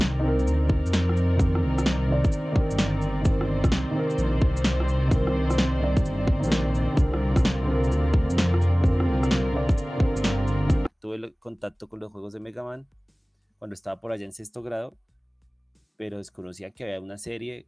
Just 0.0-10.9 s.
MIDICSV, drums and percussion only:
0, 0, Header, 1, 2, 480
1, 0, Start_track
1, 0, Key_signature, -3, "minor"
1, 0, Tempo, 465116
1, 1441, Time_signature, 4, 2, 24, 8
1, 11216, End_track
2, 0, Start_track
2, 0, Title_t, "Drums"
2, 7, Note_on_c, 9, 38, 98
2, 110, Note_off_c, 9, 38, 0
2, 404, Note_on_c, 9, 82, 31
2, 489, Note_off_c, 9, 82, 0
2, 489, Note_on_c, 9, 82, 55
2, 592, Note_off_c, 9, 82, 0
2, 717, Note_on_c, 9, 36, 100
2, 821, Note_off_c, 9, 36, 0
2, 888, Note_on_c, 9, 82, 56
2, 964, Note_off_c, 9, 82, 0
2, 964, Note_on_c, 9, 38, 101
2, 964, Note_on_c, 9, 82, 56
2, 1067, Note_off_c, 9, 38, 0
2, 1067, Note_off_c, 9, 82, 0
2, 1128, Note_on_c, 9, 37, 58
2, 1206, Note_on_c, 9, 82, 29
2, 1231, Note_off_c, 9, 37, 0
2, 1309, Note_off_c, 9, 82, 0
2, 1439, Note_on_c, 9, 36, 109
2, 1445, Note_on_c, 9, 82, 57
2, 1542, Note_off_c, 9, 36, 0
2, 1548, Note_off_c, 9, 82, 0
2, 1602, Note_on_c, 9, 37, 63
2, 1706, Note_off_c, 9, 37, 0
2, 1842, Note_on_c, 9, 37, 61
2, 1842, Note_on_c, 9, 82, 57
2, 1920, Note_on_c, 9, 38, 96
2, 1945, Note_off_c, 9, 37, 0
2, 1945, Note_off_c, 9, 82, 0
2, 2024, Note_off_c, 9, 38, 0
2, 2317, Note_on_c, 9, 36, 101
2, 2318, Note_on_c, 9, 82, 31
2, 2393, Note_off_c, 9, 82, 0
2, 2393, Note_on_c, 9, 82, 56
2, 2421, Note_off_c, 9, 36, 0
2, 2497, Note_off_c, 9, 82, 0
2, 2638, Note_on_c, 9, 36, 103
2, 2741, Note_off_c, 9, 36, 0
2, 2793, Note_on_c, 9, 82, 57
2, 2874, Note_off_c, 9, 82, 0
2, 2874, Note_on_c, 9, 38, 101
2, 2874, Note_on_c, 9, 82, 55
2, 2978, Note_off_c, 9, 38, 0
2, 2978, Note_off_c, 9, 82, 0
2, 3113, Note_on_c, 9, 82, 30
2, 3217, Note_off_c, 9, 82, 0
2, 3353, Note_on_c, 9, 82, 56
2, 3357, Note_on_c, 9, 36, 112
2, 3456, Note_off_c, 9, 82, 0
2, 3460, Note_off_c, 9, 36, 0
2, 3518, Note_on_c, 9, 37, 62
2, 3622, Note_off_c, 9, 37, 0
2, 3756, Note_on_c, 9, 36, 106
2, 3762, Note_on_c, 9, 37, 61
2, 3762, Note_on_c, 9, 82, 57
2, 3837, Note_on_c, 9, 38, 99
2, 3859, Note_off_c, 9, 36, 0
2, 3865, Note_off_c, 9, 37, 0
2, 3865, Note_off_c, 9, 82, 0
2, 3940, Note_off_c, 9, 38, 0
2, 4235, Note_on_c, 9, 82, 31
2, 4316, Note_off_c, 9, 82, 0
2, 4316, Note_on_c, 9, 82, 54
2, 4419, Note_off_c, 9, 82, 0
2, 4557, Note_on_c, 9, 36, 106
2, 4660, Note_off_c, 9, 36, 0
2, 4713, Note_on_c, 9, 82, 53
2, 4792, Note_off_c, 9, 82, 0
2, 4792, Note_on_c, 9, 38, 106
2, 4792, Note_on_c, 9, 82, 52
2, 4895, Note_off_c, 9, 38, 0
2, 4895, Note_off_c, 9, 82, 0
2, 4954, Note_on_c, 9, 37, 56
2, 5042, Note_on_c, 9, 82, 29
2, 5057, Note_off_c, 9, 37, 0
2, 5145, Note_off_c, 9, 82, 0
2, 5276, Note_on_c, 9, 36, 112
2, 5277, Note_on_c, 9, 82, 54
2, 5379, Note_off_c, 9, 36, 0
2, 5380, Note_off_c, 9, 82, 0
2, 5440, Note_on_c, 9, 37, 59
2, 5544, Note_off_c, 9, 37, 0
2, 5680, Note_on_c, 9, 37, 60
2, 5680, Note_on_c, 9, 82, 53
2, 5762, Note_on_c, 9, 38, 99
2, 5783, Note_off_c, 9, 37, 0
2, 5783, Note_off_c, 9, 82, 0
2, 5865, Note_off_c, 9, 38, 0
2, 6157, Note_on_c, 9, 36, 101
2, 6162, Note_on_c, 9, 82, 29
2, 6246, Note_off_c, 9, 82, 0
2, 6246, Note_on_c, 9, 82, 51
2, 6260, Note_off_c, 9, 36, 0
2, 6349, Note_off_c, 9, 82, 0
2, 6475, Note_on_c, 9, 36, 107
2, 6578, Note_off_c, 9, 36, 0
2, 6641, Note_on_c, 9, 82, 54
2, 6726, Note_off_c, 9, 82, 0
2, 6726, Note_on_c, 9, 38, 106
2, 6726, Note_on_c, 9, 82, 52
2, 6829, Note_off_c, 9, 38, 0
2, 6829, Note_off_c, 9, 82, 0
2, 6965, Note_on_c, 9, 82, 29
2, 7068, Note_off_c, 9, 82, 0
2, 7195, Note_on_c, 9, 36, 107
2, 7205, Note_on_c, 9, 82, 53
2, 7298, Note_off_c, 9, 36, 0
2, 7309, Note_off_c, 9, 82, 0
2, 7364, Note_on_c, 9, 37, 61
2, 7467, Note_off_c, 9, 37, 0
2, 7595, Note_on_c, 9, 36, 101
2, 7604, Note_on_c, 9, 37, 62
2, 7604, Note_on_c, 9, 82, 50
2, 7687, Note_on_c, 9, 38, 102
2, 7698, Note_off_c, 9, 36, 0
2, 7707, Note_off_c, 9, 37, 0
2, 7707, Note_off_c, 9, 82, 0
2, 7790, Note_off_c, 9, 38, 0
2, 8089, Note_on_c, 9, 82, 28
2, 8169, Note_off_c, 9, 82, 0
2, 8169, Note_on_c, 9, 82, 50
2, 8273, Note_off_c, 9, 82, 0
2, 8396, Note_on_c, 9, 36, 105
2, 8499, Note_off_c, 9, 36, 0
2, 8565, Note_on_c, 9, 82, 53
2, 8649, Note_off_c, 9, 82, 0
2, 8649, Note_on_c, 9, 38, 106
2, 8649, Note_on_c, 9, 82, 53
2, 8752, Note_off_c, 9, 38, 0
2, 8752, Note_off_c, 9, 82, 0
2, 8810, Note_on_c, 9, 37, 59
2, 8891, Note_on_c, 9, 82, 28
2, 8914, Note_off_c, 9, 37, 0
2, 8994, Note_off_c, 9, 82, 0
2, 9119, Note_on_c, 9, 36, 106
2, 9135, Note_on_c, 9, 82, 52
2, 9222, Note_off_c, 9, 36, 0
2, 9239, Note_off_c, 9, 82, 0
2, 9289, Note_on_c, 9, 37, 60
2, 9392, Note_off_c, 9, 37, 0
2, 9528, Note_on_c, 9, 37, 63
2, 9528, Note_on_c, 9, 82, 52
2, 9607, Note_on_c, 9, 38, 96
2, 9631, Note_off_c, 9, 37, 0
2, 9631, Note_off_c, 9, 82, 0
2, 9711, Note_off_c, 9, 38, 0
2, 10000, Note_on_c, 9, 36, 100
2, 10012, Note_on_c, 9, 82, 28
2, 10089, Note_off_c, 9, 82, 0
2, 10089, Note_on_c, 9, 82, 52
2, 10103, Note_off_c, 9, 36, 0
2, 10192, Note_off_c, 9, 82, 0
2, 10320, Note_on_c, 9, 36, 99
2, 10423, Note_off_c, 9, 36, 0
2, 10490, Note_on_c, 9, 82, 54
2, 10568, Note_off_c, 9, 82, 0
2, 10568, Note_on_c, 9, 38, 97
2, 10568, Note_on_c, 9, 82, 53
2, 10672, Note_off_c, 9, 38, 0
2, 10672, Note_off_c, 9, 82, 0
2, 10810, Note_on_c, 9, 82, 28
2, 10913, Note_off_c, 9, 82, 0
2, 11039, Note_on_c, 9, 36, 102
2, 11044, Note_on_c, 9, 82, 56
2, 11143, Note_off_c, 9, 36, 0
2, 11147, Note_off_c, 9, 82, 0
2, 11216, End_track
0, 0, End_of_file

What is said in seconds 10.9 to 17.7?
tuve el contacto con los juegos de Mega Man cuando estaba por allá en sexto grado, pero desconocía que había una serie,